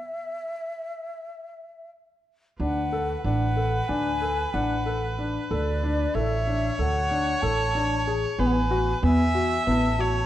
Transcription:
0.00 1.90 E5 medium
2.60 3.14 D2 medium
2.60 2.79 D4 medium
2.60 6.16 B4 medium
2.60 3.21 F#5 medium
2.93 3.11 A4 medium
3.24 3.79 A1 medium
3.24 3.44 D4 medium
3.24 3.90 F#5 medium
3.57 3.76 A4 medium
3.89 4.44 D2 medium
3.89 4.08 D4 medium
3.89 4.55 G#5 loud
4.22 4.41 A4 medium
4.54 5.36 A1 medium
4.54 4.73 D4 medium
4.54 5.19 F#5 medium
4.86 5.05 A4 medium
5.19 5.37 D4 medium
5.51 6.05 D2 medium
5.51 5.70 A4 medium
5.51 6.16 D5 medium
5.84 6.02 D4 medium
6.14 6.69 A1 medium
6.14 6.34 A4 medium
6.14 8.41 C#5 loud
6.14 6.79 E5 medium
6.47 6.66 D4 medium
6.79 7.33 D2 medium
6.79 6.98 A4 medium
6.79 7.44 F#5 medium
7.11 7.30 D4 medium
7.42 8.24 A1 medium
7.42 7.61 A4 medium
7.42 8.14 A5 loud
7.75 7.94 D4 medium
8.07 8.26 G#4 medium
8.39 8.93 A1 medium
8.39 8.58 B3 medium
8.39 9.04 B4 medium
8.39 8.48 G#5 medium
8.47 8.54 F#5 medium
8.53 9.02 G#5 loud
8.71 8.89 F#4 medium
9.03 9.57 E2 medium
9.03 9.22 B3 medium
9.03 10.01 E5 loud
9.03 9.63 G#5 medium
9.35 9.54 F#4 medium
9.67 10.21 A1 medium
9.67 9.86 B3 medium
9.67 10.25 A5 loud
9.99 10.18 F#4 medium
9.99 10.25 C#5 loud

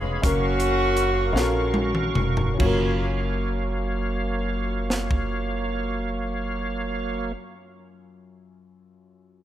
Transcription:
0.00 0.21 F1 medium
0.00 0.26 C#3 medium
0.00 0.20 G#3 medium
0.00 0.20 B3 medium
0.00 0.22 C#4 medium
0.00 0.26 F4 medium
0.00 0.21 G#4 medium
0.00 0.25 G#4 medium
0.00 0.25 B4 medium
0.00 0.21 C#5 medium
0.00 0.26 C#5 medium
0.00 2.56 F5 soft
0.00 0.21 B5 medium
0.22 1.30 F#1 medium
0.22 1.70 A#3 medium
0.22 1.10 C#4 medium
0.22 1.70 C#4 medium
0.22 1.11 F#4 medium
0.22 2.58 F#4 medium
0.22 1.70 F#4 medium
0.22 2.58 A#4 medium
0.22 1.12 A#4 medium
0.22 1.11 F5 medium
0.22 2.58 C#6 medium
0.22 kick medium
0.22 closed hi-hat medium
0.60 closed hi-hat soft
0.97 closed hi-hat soft
1.32 2.11 A#1 medium
1.32 2.33 C#4 medium
1.32 2.34 F#4 medium
1.32 1.43 A4 medium
1.32 2.33 F5 medium
1.32 snare medium
1.41 2.37 A#4 medium
1.74 high tom medium
1.95 mid tom medium
2.15 2.56 F1 medium
2.15 mid tom medium
2.37 floor tom medium
2.54 7.25 C#4 medium
2.58 7.31 F#1 medium
2.58 7.32 F#2 medium
2.58 7.32 F#3 soft
2.58 7.32 A#3 medium
2.58 7.30 F4 medium
2.58 7.33 F#4 medium
2.58 7.32 C#5 medium
2.58 7.32 F5 soft
2.58 kick medium
2.58 crash medium
2.65 7.37 A#4 medium
4.90 snare soft
5.11 kick medium

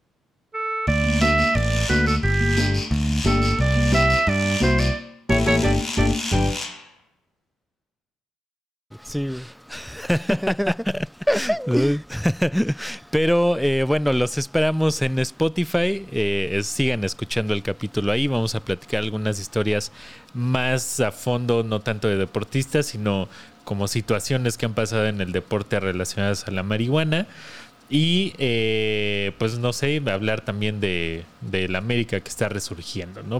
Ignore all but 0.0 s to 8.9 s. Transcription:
0.54 0.85 A4 medium
0.87 1.42 D2 medium
0.87 1.19 D5 loud
0.87 high conga soft
0.87 long guiro medium
1.04 high conga medium
1.21 1.45 A3 medium
1.21 1.45 D4 medium
1.21 1.45 F#4 medium
1.21 1.57 E5 loud
1.21 high conga medium
1.21 short guiro medium
1.38 high conga medium
1.38 short guiro medium
1.55 1.83 A1 medium
1.55 1.89 D5 loud
1.55 long guiro medium
1.73 high conga soft
1.88 2.17 D2 medium
1.88 2.13 A3 medium
1.88 2.13 D4 medium
1.88 2.13 F#4 medium
1.88 2.05 B4 medium
1.88 high conga medium
1.88 short guiro medium
2.06 2.14 A4 medium
2.06 short guiro medium
2.23 2.78 G1 medium
2.23 2.87 G4 medium
2.23 high conga soft
2.23 long guiro medium
2.41 high conga medium
2.57 2.81 A3 medium
2.57 2.81 D4 medium
2.57 2.81 G4 medium
2.57 high conga medium
2.57 short guiro medium
2.74 short guiro medium
2.91 3.18 D2 medium
2.91 long guiro medium
3.09 high conga soft
3.24 3.52 G1 medium
3.24 3.49 A3 medium
3.24 3.49 D4 medium
3.24 3.49 G4 medium
3.24 3.58 A4 medium
3.24 high conga medium
3.24 short guiro medium
3.42 short guiro medium
3.59 4.13 C2 medium
3.59 3.92 D5 loud
3.59 high conga soft
3.59 long guiro medium
3.76 high conga medium
3.92 4.17 C4 medium
3.92 4.17 E4 medium
3.92 4.17 G4 medium
3.92 4.30 E5 loud
3.92 high conga loud
3.92 short guiro medium
4.10 short guiro medium
4.27 4.55 G2 medium
4.27 4.62 D5 loud
4.27 long guiro medium
4.44 high conga soft
4.60 4.89 C2 medium
4.60 4.85 C4 medium
4.60 4.86 E4 medium
4.60 4.86 F#4 medium
4.60 4.81 C5 medium
4.60 high conga medium
4.60 short guiro medium
4.78 4.96 D5 medium
4.78 short guiro medium
5.29 5.43 A1 medium
5.29 5.40 E4 medium
5.29 5.40 G4 medium
5.29 5.41 A4 medium
5.29 5.38 C#5 medium
5.29 high conga loud
5.29 long guiro medium
5.46 5.59 A1 medium
5.46 5.57 E4 medium
5.46 5.57 G4 loud
5.46 5.57 A4 loud
5.46 5.55 C#5 medium
5.46 high conga loud
5.46 long guiro loud
5.63 5.77 G1 medium
5.63 5.74 A3 medium
5.63 5.74 D4 loud
5.63 5.74 G4 loud
5.63 5.72 D5 medium
5.63 high conga medium
5.63 long guiro medium
5.97 6.10 G1 loud
5.97 6.08 A3 medium
5.97 6.08 D4 loud
5.97 6.08 G4 medium
5.97 6.06 D5 medium
5.97 high conga loud
5.97 long guiro medium
6.31 6.48 G1 medium
6.31 6.48 D4 medium
6.31 6.48 G4 medium
6.31 6.48 B4 medium
6.31 6.48 G5 medium
6.31 low conga loud
6.31 long guiro medium

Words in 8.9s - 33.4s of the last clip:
Sí, güey. Pero eh, bueno, los esperamos en Spotify. eh, sigan escuchando el capítulo ahí. Vamos a platicar algunas historias más a fondo, no tanto de deportistas, sino como situaciones que han pasado en el deporte relacionadas a la marihuana. Y eh, pues no sé, hablar también de, de la América que está resurgiendo, ¿no?